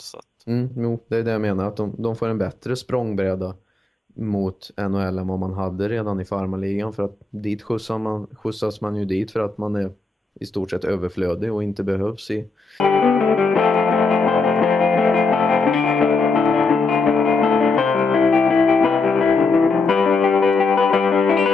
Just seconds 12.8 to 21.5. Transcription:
Already playing: D3 G3 B4
12.84 G4
13.02 B3
13.21 A3
13.38 G3
13.55 F3 A3 C4 F4 A4
13.75 F4
13.91 A3 C4
14.10 F4
14.26 C3 C5
14.44 C4
14.62 F3 C4
14.80 F4
14.97 A3 C4
15.14 F4
15.32 C3 A4
15.49 C4
15.67 D3 C4
15.73 D4
15.84 F4
16.01 A3 D4
16.19 F4
16.35 A2 A4
16.54 D4
16.69 D3, muted clean electric guitar stroke
16.88 F4
17.06 A3 D4
17.25 F4
17.42 A2 A4
17.60 D4
17.77 C3 C5
17.94 G3
18.14 E4
18.33 G4
18.50 E4
18.68 G4
18.83 C3 B4
19.03 G3
19.21 E4
19.36 D3
19.54 E3
19.70 F3
19.88 G3 B4
20.06 D4
20.24 G4
20.42 B4
20.60 G4
20.77 B4
20.93 G3 B4
21.11 D4
21.29 E4
21.37 G4
21.46 B4

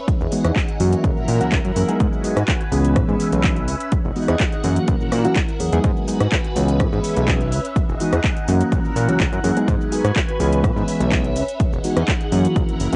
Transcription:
0.08 E1 D#4 G#4 F#5, kick, closed hi-hat, cabasa
0.21 E1, cabasa
0.32 E3 G#3 B3 D#4 F#4, open hi-hat, cabasa
0.45 E2, cross-stick, closed hi-hat, cabasa
0.56 kick, clap, closed hi-hat, cabasa
0.69 closed hi-hat, cabasa
0.79 F#2 E3 F#3 A#3 C#4 E4 F#4 A#4 F#5, open hi-hat, cabasa
0.93 closed hi-hat, cabasa
1.04 C#2, kick, closed hi-hat, cabasa
1.17 A#2, cabasa
1.28 A#2, open hi-hat, cabasa
1.40 C#2 E3 F#3 A#3 C#4 F#4, closed hi-hat, cabasa
1.52 C#2, kick, clap, closed hi-hat, cabasa
1.65 F#2, closed hi-hat, cabasa
1.75 F#2 E3 F#3 A#3 C#4 G#4, open hi-hat, cabasa
1.88 F#3 G#3 B3 D#4 G#4, closed hi-hat, cabasa
2.00 G#2 F#4 B4 G#5, kick, closed hi-hat, cabasa
2.13 cabasa
2.24 F#3 G#3 B3 D#4 G#4, open hi-hat, cabasa
2.36 G#2, cross-stick, closed hi-hat, cabasa
2.48 kick, clap, closed hi-hat, cabasa
2.61 closed hi-hat, cabasa
2.72 C#2 E3 G#3 B3 C#4 G#4 E5, open hi-hat, cabasa
2.85 closed hi-hat, cabasa
2.96 A#2, kick, cross-stick, closed hi-hat, cabasa
3.08 G#2 E3 G#3 B3 C#4 G#4, cabasa
3.20 open hi-hat, cabasa
3.32 B1, closed hi-hat, cabasa
3.44 E3 G#3 B3 C#4 G#4, kick, clap, closed hi-hat, cabasa
3.56 closed hi-hat, cabasa
3.68 C#2, open hi-hat, cabasa
3.80 closed hi-hat, cabasa
3.92 E1 D#4 G#4 F#5, kick, closed hi-hat, cabasa
4.05 E1, cabasa
4.16 E3 G#3 B3 D#4 F#4, open hi-hat, cabasa
4.28 E2, cross-stick, closed hi-hat, cabasa
4.40 kick, clap, closed hi-hat, cabasa
4.53 closed hi-hat, cabasa
4.63 F#2 E3 F#3 A#3 C#4 E4 F#4 A#4, open hi-hat, cabasa
4.76 closed hi-hat, cabasa
4.88 C#2, kick, closed hi-hat, cabasa
5.01 A#2, cabasa
5.12 A#2, cross-stick, open hi-hat, cabasa
5.24 E3 F#3 A#3 C#4 F#4, closed hi-hat, cabasa
5.36 kick, clap, closed hi-hat, cabasa
5.48 closed hi-hat, cabasa
5.59 E2 E3 F#3 A#3 C#4 G#4, open hi-hat, cabasa
5.72 E2 F#3 G#3 B3 D#4 G#4, closed hi-hat, cabasa
5.84 G#2 F#4 B4 G#5, kick, closed hi-hat, cabasa
5.97 cabasa
6.07 F#3 G#3 B3 D#4 G#4, open hi-hat, cabasa
6.20 G#2, cross-stick, closed hi-hat, cabasa
6.32 kick, clap, closed hi-hat, cabasa
6.44 closed hi-hat, cabasa
6.55 C#2 E3 G#3 B3 C#4 G#4 E5, open hi-hat, cabasa
6.68 closed hi-hat, cabasa
6.80 A#2, kick, cross-stick, closed hi-hat, cabasa
6.92 G#2 E3 G#3 B3 C#4 G#4, cabasa
7.04 open hi-hat, cabasa
7.17 B1, closed hi-hat, cabasa
7.27 E3 G#3 B3 C#4 G#4, kick, clap, closed hi-hat, cabasa
7.41 closed hi-hat, cabasa
7.52 C#2, open hi-hat, cabasa
7.65 closed hi-hat, cabasa
7.76 E1 D#4 G#4 F#5, kick, closed hi-hat, cabasa
7.88 E1, cabasa
8.00 E3 G#3 B3 D#4 F#4, open hi-hat, cabasa
8.13 E2, cross-stick, closed hi-hat, cabasa
8.24 kick, clap, closed hi-hat, cabasa
8.37 closed hi-hat, cabasa
8.47 F#2 E3 F#3 A#3 C#4 E4 F#4 A#4, open hi-hat, cabasa
8.60 closed hi-hat, cabasa
8.72 C#2, kick, closed hi-hat, cabasa
8.85 A#2, cabasa
8.96 A#2, open hi-hat, cabasa
9.08 C#2 E3 F#3 A#3 C#4 F#4, closed hi-hat, cabasa
9.20 C#2, kick, clap, closed hi-hat, cabasa
9.32 F#2, closed hi-hat, cabasa
9.43 F#2 E3 F#3 A#3 C#4 G#4, open hi-hat, cabasa
9.56 F#3 G#3 B3 D#4 G#4, closed hi-hat, cabasa
9.68 G#2 F#4 B4 G#5, kick, closed hi-hat, cabasa
9.81 cabasa
9.91 F#3 G#3 B3 D#4 G#4, open hi-hat, cabasa
10.04 G#2, cross-stick, closed hi-hat, cabasa
10.16 kick, clap, closed hi-hat, cabasa
10.28 closed hi-hat, cabasa
10.39 C#2 E3 G#3 B3 C#4 G#4 E5, open hi-hat, cabasa
10.52 closed hi-hat, cabasa
10.64 A#2, kick, cross-stick, closed hi-hat, cabasa
10.76 G#2 E3 G#3 B3 C#4 G#4, cabasa
10.88 open hi-hat, cabasa
11.00 B1, closed hi-hat, cabasa
11.12 E3 G#3 B3 C#4 G#4, kick, clap, closed hi-hat, cabasa
11.24 closed hi-hat, cabasa
11.36 C#2, open hi-hat, cabasa
11.48 closed hi-hat, cabasa
11.60 E1 D#4 G#4 F#5, kick, closed hi-hat, cabasa
11.72 E1, cabasa
11.84 E3 G#3 B3 D#4 F#4, open hi-hat, cabasa
11.96 E2, cross-stick, closed hi-hat, cabasa
12.08 kick, clap, closed hi-hat, cabasa
12.21 closed hi-hat, cabasa
12.31 F#2 E3 F#3 A#3 C#4 E4 F#4 A#4, open hi-hat, cabasa
12.45 closed hi-hat, cabasa
12.56 C#2, kick, closed hi-hat, cabasa
12.69 F#1, closed hi-hat, cabasa
12.80 F#1, open hi-hat, cabasa

